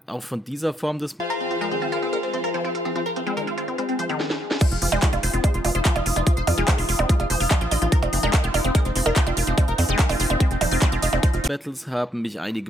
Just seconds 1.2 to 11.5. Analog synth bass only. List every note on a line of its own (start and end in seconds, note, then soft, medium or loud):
4.71 4.77 F1 medium
4.82 4.88 F#1 loud
4.92 4.98 F1 medium
5.13 5.19 F1 medium
5.23 5.29 F1 loud
5.34 5.40 F1 medium
5.54 5.60 F1 medium
5.65 5.71 F1 loud
5.75 5.81 F1 medium
5.96 6.02 F1 medium
6.06 6.12 F1 loud
6.16 6.22 F1 medium
6.37 6.43 F1 medium
6.47 6.53 F2 loud
6.58 6.64 F1 medium
6.78 6.84 F1 medium
6.89 6.95 F1 loud
6.99 7.05 F1 medium
7.20 7.26 F1 medium
7.30 7.36 F1 loud
7.40 7.46 F1 medium
7.61 7.67 A#1 medium
7.71 7.77 A#1 loud
7.82 7.88 A#1 loud
8.02 8.09 F1 medium
8.13 8.19 F#1 loud
8.23 8.29 F1 medium
8.44 8.50 F1 medium
8.54 8.60 F1 loud
8.64 8.71 F1 loud
8.85 8.91 F1 medium
8.96 9.02 F1 loud
9.06 9.12 F1 medium
9.27 9.33 F1 medium
9.37 9.43 F1 loud
9.47 9.53 F1 medium
9.68 9.74 F1 medium
9.78 9.84 F2 loud
9.89 9.95 F1 medium
10.09 10.15 F1 medium
10.20 10.26 F1 loud
10.30 10.36 F1 medium
10.51 10.57 F1 medium
10.61 10.67 D#1 loud
10.71 10.77 F1 medium
10.92 10.98 F1 medium
11.02 11.09 F1 loud
11.13 11.19 F1 medium
11.33 11.40 F1 medium
11.44 11.48 F#1 loud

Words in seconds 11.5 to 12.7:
Metals haben mich einige